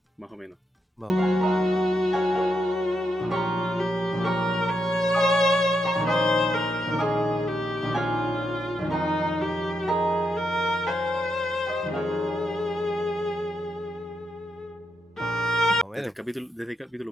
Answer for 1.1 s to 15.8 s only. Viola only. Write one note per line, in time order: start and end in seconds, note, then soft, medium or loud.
1.10 3.29 F#4 medium
3.33 3.81 F4 medium
3.80 4.26 G4 medium
4.24 4.71 A#4 medium
4.70 6.07 C#5 medium
6.08 6.56 C5 medium
6.54 7.03 A#4 medium
7.02 7.49 G#4 medium
7.48 7.97 G4 medium
7.96 8.92 F4 medium
8.92 9.42 D#4 medium
9.41 9.90 G4 medium
9.89 10.38 G#4 medium
10.37 10.89 A#4 medium
10.87 11.93 C5 medium
11.94 14.62 G#4 medium
15.18 15.81 A#4 loud